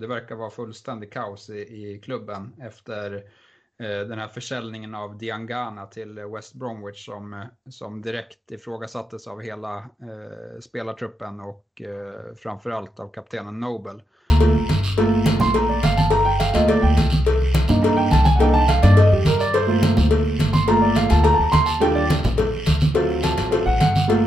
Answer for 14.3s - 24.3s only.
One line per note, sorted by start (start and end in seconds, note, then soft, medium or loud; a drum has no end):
14.30 14.53 D2 medium
14.30 14.66 A#5 medium
14.40 14.54 A3 medium
14.40 14.54 A#3 soft
14.40 14.54 F4 medium
14.40 cowbell loud
14.40 high conga soft
14.40 long guiro medium
14.55 14.68 A1 medium
14.55 high conga soft
14.69 15.36 G1 medium
14.69 cowbell medium
14.69 high conga medium
14.69 short guiro medium
14.83 short guiro medium
14.97 16.08 A3 medium
14.97 16.08 A#3 medium
14.97 16.09 F4 medium
14.97 cowbell loud
14.97 high conga soft
14.97 long guiro medium
15.12 high conga soft
15.26 cowbell medium
15.26 high conga loud
15.26 short guiro medium
15.40 15.81 A#1 loud
15.40 15.55 C6 loud
15.40 low conga medium
15.40 short guiro medium
15.54 15.69 A#5 medium
15.54 cowbell loud
15.54 high conga soft
15.54 long guiro medium
15.69 15.83 D5 medium
15.69 high conga soft
15.83 16.50 G1 medium
15.83 15.98 F5 medium
15.83 cowbell medium
15.83 high conga medium
15.83 short guiro medium
15.97 16.12 A5 medium
15.97 high conga medium
15.97 short guiro medium
16.10 16.26 A#5 loud
16.10 cowbell loud
16.10 high conga soft
16.10 long guiro medium
16.25 16.40 G5 loud
16.25 high conga soft
16.40 16.54 F5 medium
16.40 cowbell medium
16.40 high conga medium
16.40 short guiro medium
16.53 16.82 D2 medium
16.53 16.95 A3 medium
16.53 16.96 A#3 medium
16.53 16.96 F4 medium
16.53 16.69 D#5 medium
16.53 cowbell medium
16.53 short guiro medium
16.68 16.83 D5 medium
16.68 cowbell loud
16.68 high conga soft
16.68 long guiro medium
16.82 16.97 D2 medium
16.82 16.91 G5 medium
16.82 high conga soft
16.97 17.64 C2 medium
16.97 cowbell medium
16.97 high conga medium
16.97 short guiro medium
17.10 high conga medium
17.10 short guiro medium
17.25 cowbell loud
17.25 long guiro medium
17.41 high conga soft
17.54 cowbell medium
17.54 high conga medium
17.54 short guiro medium
17.68 18.09 G2 medium
17.68 18.09 A#3 medium
17.68 18.10 D4 medium
17.68 18.10 D#4 medium
17.68 low conga medium
17.68 short guiro medium
17.82 17.97 A#5 medium
17.82 cowbell loud
17.82 high conga soft
17.82 long guiro medium
17.97 18.11 G5 loud
17.97 high conga soft
18.11 18.78 C2 medium
18.11 18.25 A5 loud
18.11 cowbell medium
18.11 high conga medium
18.11 short guiro medium
18.24 18.39 G#5 medium
18.24 high conga medium
18.24 short guiro medium
18.35 18.53 A#3 medium
18.35 18.38 F#5 medium
18.35 long guiro medium
18.40 18.59 D4 medium
18.40 18.59 D#4 medium
18.40 18.54 G5 medium
18.40 cowbell loud
18.54 18.68 A5 loud
18.54 high conga soft
18.68 18.82 F5 medium
18.68 cowbell medium
18.68 high conga medium
18.68 short guiro medium
18.82 19.10 G2 loud
18.82 18.95 A#3 medium
18.82 18.95 D4 soft
18.82 18.96 D#4 medium
18.82 18.97 D5 loud
18.82 cowbell medium
18.82 short guiro medium
18.96 19.11 D#5 medium
18.96 cowbell loud
18.96 high conga soft
18.96 long guiro medium
19.12 19.25 F2 medium
19.12 19.26 G4 medium
19.12 high conga soft
19.25 19.92 G2 medium
19.25 19.40 A#4 medium
19.25 cowbell medium
19.25 high conga medium
19.25 short guiro medium
19.39 19.54 D5 medium
19.39 short guiro medium
19.54 19.94 C5 medium
19.54 cowbell loud
19.54 high conga soft
19.54 long guiro medium
19.67 20.66 A3 medium
19.67 20.66 A#3 medium
19.67 20.67 F4 medium
19.67 high conga soft
19.83 cowbell medium
19.83 high conga loud
19.83 short guiro medium
19.97 20.37 D2 medium
19.97 low conga medium
19.97 short guiro medium
20.11 cowbell loud
20.11 high conga soft
20.11 long guiro medium
20.25 high conga soft
20.39 21.06 G1 medium
20.39 cowbell medium
20.39 high conga medium
20.39 short guiro medium
20.53 20.67 C6 medium
20.53 high conga medium
20.53 short guiro medium
20.67 21.09 A3 medium
20.67 21.09 A#3 medium
20.67 21.09 F4 medium
20.67 20.82 A#5 loud
20.67 cowbell loud
20.67 high conga soft
20.67 long guiro medium
20.82 20.96 D5 medium
20.82 high conga soft
20.95 21.10 F5 medium
20.95 cowbell medium
20.95 high conga medium
20.95 short guiro medium
21.09 21.37 D2 loud
21.09 21.23 A3 medium
21.09 21.24 A#3 soft
21.09 21.24 F4 medium
21.09 21.25 A5 medium
21.09 cowbell medium
21.09 short guiro medium
21.24 21.34 A#5 loud
21.24 cowbell loud
21.24 high conga soft
21.24 long guiro medium
21.34 21.43 A5 medium
21.39 21.53 D2 medium
21.39 high conga soft
21.43 21.53 A#5 medium
21.52 22.19 D#2 medium
21.52 21.66 C6 loud
21.52 cowbell medium
21.52 high conga medium
21.52 short guiro medium
21.66 21.81 A5 medium
21.66 short guiro medium
21.80 22.00 G3 medium
21.80 22.00 D4 medium
21.80 22.01 F4 medium
21.80 21.95 G5 loud
21.80 cowbell loud
21.80 high conga soft
21.80 long guiro medium
21.95 22.04 D5 loud
21.95 high conga soft
22.09 cowbell medium
22.09 high conga medium
22.09 short guiro medium
22.23 22.64 A#1 medium
22.23 low conga loud
22.23 short guiro medium
22.37 cowbell loud
22.37 high conga soft
22.37 low conga medium
22.37 long guiro medium
22.53 high conga soft
22.66 23.33 D2 medium
22.66 cowbell medium
22.66 high conga medium
22.66 short guiro medium
22.80 high conga medium
22.80 short guiro medium
22.94 23.49 F#3 medium
22.94 23.49 C4 medium
22.94 23.50 F4 medium
22.94 cowbell loud
22.94 high conga soft
22.94 long guiro medium
23.10 high conga soft
23.23 23.64 A5 medium
23.23 cowbell medium
23.23 high conga medium
23.23 short guiro medium
23.37 23.65 A1 loud
23.37 cowbell medium
23.37 short guiro medium
23.51 23.64 F#3 medium
23.51 23.64 C4 medium
23.51 23.65 F4 medium
23.51 cowbell loud
23.51 high conga soft
23.51 long guiro medium
23.66 23.80 A1 medium
23.66 23.79 F#5 medium
23.66 high conga soft
23.80 24.26 G1 medium
23.80 24.07 F#5 medium
23.80 cowbell medium
23.80 high conga medium
23.80 short guiro medium
23.95 high conga medium
23.95 short guiro medium
24.08 24.26 A3 medium
24.08 24.26 A#3 medium
24.08 24.26 F4 medium
24.08 cowbell loud
24.08 high conga soft
24.08 long guiro medium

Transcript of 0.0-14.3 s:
Det verkar vara fullständig kaos i, i klubben efter Eh, den här försäljningen av Diangana till West Bromwich som, eh, som direkt ifrågasattes av hela eh, spelartruppen och eh, framförallt av kaptenen Nobel.